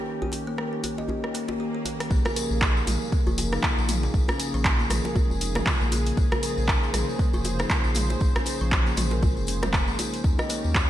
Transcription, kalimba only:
0.22 G4
0.47 A#3
0.58 A#4
0.73 D#4
0.83 A#3
0.98 D#5
1.09 C#4
1.34 A#3
1.60 G4
1.75 G4
1.85 A#3
2.11 A#3
2.25 A#4
2.36 F3
3.12 A#3
3.27 F3
3.52 D#4
3.63 F4
4.29 C#4
4.54 F3
4.65 F4
4.79 A#3
4.90 F3
5.05 A#4
5.16 G#3
5.41 D#4
5.66 F4
5.81 A#3
5.92 A#3
6.17 A#3
6.32 A#4
6.43 F3
7.19 A#3
7.34 F3
7.60 D#4
7.70 F4
8.36 C#4
8.61 F3
8.72 F4
8.86 A#3
8.97 F3
9.12 A#4
9.22 G#3
9.48 C#4
9.74 A#3
9.88 G#3
9.99 D#4
10.24 D#4
10.39 D#5
10.50 A#3
10.75 G4

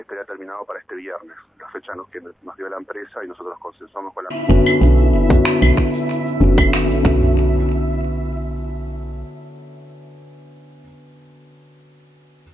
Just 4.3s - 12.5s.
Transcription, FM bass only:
4.49 F#1
4.81 B1
5.13 F#1
5.30 B1
5.62 B1
6.40 F#1
6.89 A1
7.05 B1

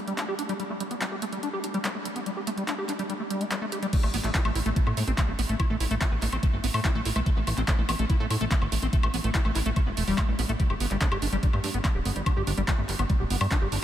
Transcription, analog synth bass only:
4.03 A1
4.14 A1
4.24 A1
4.45 A1
4.55 A1
4.66 A1
4.87 A2
4.97 A2
5.08 A1
5.28 G1
5.39 A1
5.49 A1
5.70 A1
5.80 A1
5.91 A1
6.12 A1
6.22 A1
6.33 A1
6.53 G1
6.64 A1
6.74 A2
6.95 A1
7.05 A1
7.16 B1
7.37 A1
7.47 A1
7.58 A1
7.78 A1
7.89 A1
7.99 A1
8.20 A2
8.30 A2
8.41 A1
8.62 G1
8.72 A1
8.83 A1
9.03 A1
9.14 A1
9.24 A1
9.45 A1
9.55 A1
9.66 A1
9.87 G1
9.97 E1
10.08 E1
10.28 A1
10.39 A1
10.49 A1
10.70 G1
10.81 G1
10.91 G1
11.12 G1
11.22 G1
11.33 G1
11.53 G2
11.64 G2
11.74 G1
11.95 D1
12.05 G1
12.16 G1
12.37 G1
12.47 G1
12.58 G1
12.78 G1
12.89 G1
12.99 G1
13.20 D1
13.30 G1
13.41 G2
13.62 G1
13.72 G1

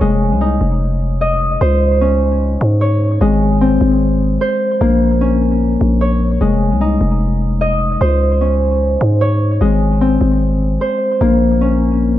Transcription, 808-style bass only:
0.01 F1
0.32 C2
0.61 F1
1.61 C#2
2.61 G#2
3.21 G#1
3.81 G#1
4.81 A#1
5.81 A#1
6.41 F1
6.72 C2
7.01 F1
8.01 C#2
9.01 G#2
9.61 G#1
10.21 G#1
11.21 A#1

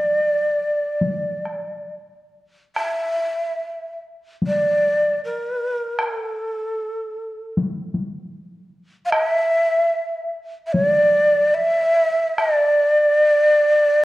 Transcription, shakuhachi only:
Already playing: D5
2.76 E5
4.47 D5
5.24 A#4
6.02 A4
9.05 F5
9.10 D#5
9.23 E5
10.67 E5
10.73 C#5
10.87 D5
11.54 E5
12.39 D5

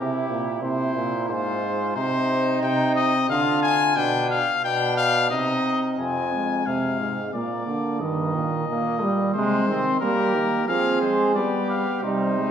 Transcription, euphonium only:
Already playing: C3
0.29 A#2
0.62 C3
0.96 A#2
1.29 G#2
1.96 C3
2.63 C3
3.29 D3
3.96 B2
4.64 B2
5.31 C3
5.99 F2
6.67 C3
7.00 G#2
7.34 A#2
7.67 D3
8.01 G2
8.34 A#2
8.68 A#2
9.35 C3
9.68 D#3
10.01 G3
10.35 D#3
10.68 F3
11.02 G#3
11.35 G3
12.03 C3

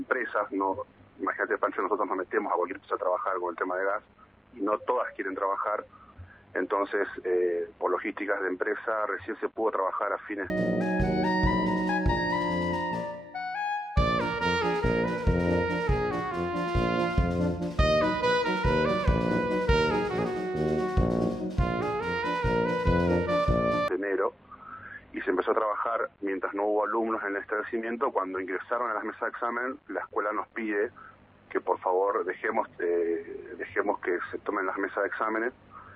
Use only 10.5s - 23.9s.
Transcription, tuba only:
10.56 A#1
11.00 D#2
11.43 A#1
12.05 A#1
12.48 F2
12.92 A#1
13.96 A#1
14.40 F2
14.84 A#1
15.27 F2
15.89 A#1
16.32 F2
16.74 A#1
17.17 F2
17.79 D#2
18.21 A#1
18.64 D#2
19.08 A#1
19.69 D#2
20.12 A#1
20.54 D#2
20.97 A#1
21.58 A#1
22.01 F2
22.44 A#1
22.86 F2
23.48 A#1

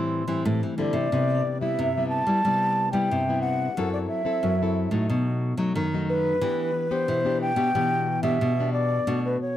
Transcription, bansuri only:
Already playing: C6
0.79 D5
1.61 E5
2.09 A5
2.92 G5
3.42 F#5
3.93 D5
4.08 E5
6.09 B4
6.92 C5
7.41 G5
8.23 E5
8.73 D5
9.25 B4
9.41 C#5

